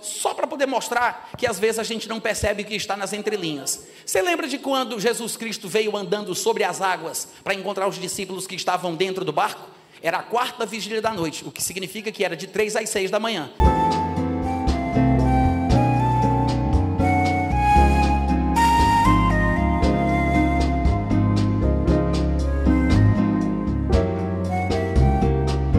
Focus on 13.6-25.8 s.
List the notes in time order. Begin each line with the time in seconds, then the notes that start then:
Already playing: A5
13.61 F2 E3 G4 A4, kick, closed hi-hat
13.65 A3 C4 C5 E6
13.90 cross-stick, closed hi-hat
14.16 E3 A3 C4, closed hi-hat
14.41 G5, kick, closed hi-hat
14.67 C2 C3 F5, kick, cross-stick, closed hi-hat
14.93 C2 E3 A3 C4, closed hi-hat
15.17 G4 A4 C5 E5, closed hi-hat
15.23 G5
15.44 F2, kick, closed hi-hat
15.68 B1 B2 D#3 F#4 A4, kick, cross-stick, closed hi-hat
15.72 A3 C#4 C#5 D#5 G#5
15.95 closed hi-hat
16.00 A5
16.22 D#3 A3 C#4, closed hi-hat
16.47 kick, cross-stick, closed hi-hat
16.73 F#2, kick, closed hi-hat
16.98 F#2 D#3 A3 C#4 F#5, closed hi-hat
17.25 cross-stick, closed hi-hat
17.50 B1 G#5, kick, closed hi-hat
17.74 C#2 C#3 F3 C4 D#4 F4 G#4 C5, kick, closed hi-hat
17.80 D#5
18.02 cross-stick, closed hi-hat
18.28 F3 C4 D#4, closed hi-hat
18.53 A#5, kick, closed hi-hat
18.79 G#1 G#2, kick, cross-stick, closed hi-hat
19.04 G#1 F3 C4 D#4 C6, closed hi-hat
19.30 D#5, closed hi-hat
19.56 C#2 F5, kick, closed hi-hat
19.80 C#2 C#3 F3 C4 D#4 F4 G#4, kick, cross-stick, closed hi-hat
19.84 C5 D#5
20.09 closed hi-hat
20.34 F3 C4 D#4, closed hi-hat
20.60 kick, cross-stick, closed hi-hat
20.85 G#1 G#2, kick, closed hi-hat
21.10 G#1 F3 C4 D#4, closed hi-hat
21.36 cross-stick, closed hi-hat
21.61 C#2 F4 G#4 C5 D#5, kick, closed hi-hat
21.85 C#2 C#3 F3 C4 D#4 F4 G#4 C5, kick, closed hi-hat
21.91 D#5
22.13 cross-stick, closed hi-hat
22.39 closed hi-hat
22.43 C#5
22.65 F3 C4 D#4, kick, closed hi-hat
22.69 C5
22.90 G#1 G#2, kick, cross-stick, closed hi-hat
22.96 D#5
23.15 G#1 F3 C4 D#4, closed hi-hat
23.41 closed hi-hat
23.67 C#2, kick, closed hi-hat
23.89 F#2 F#3 A#3 E4 G4 A#4, kick, cross-stick, closed hi-hat
23.94 G4 C#5 E5
24.18 closed hi-hat
24.44 closed hi-hat
24.49 F#5
24.70 A#3 E4 G4 E5, kick, cross-stick, closed hi-hat
24.95 C#2 C#3, kick, closed hi-hat
25.01 G5
25.21 C#2 A#3 E4 G4, closed hi-hat
25.47 cross-stick, closed hi-hat
25.73 F#2 D#3 A#3 C#4, kick, closed hi-hat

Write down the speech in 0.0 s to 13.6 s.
só para poder mostrar que às vezes a gente não percebe o que está nas entrelinhas. Você lembra de quando Jesus Cristo veio andando sobre as águas para encontrar os discípulos que estavam dentro do barco? Era a quarta vigília da noite, o que significa que era de três às seis da manhã.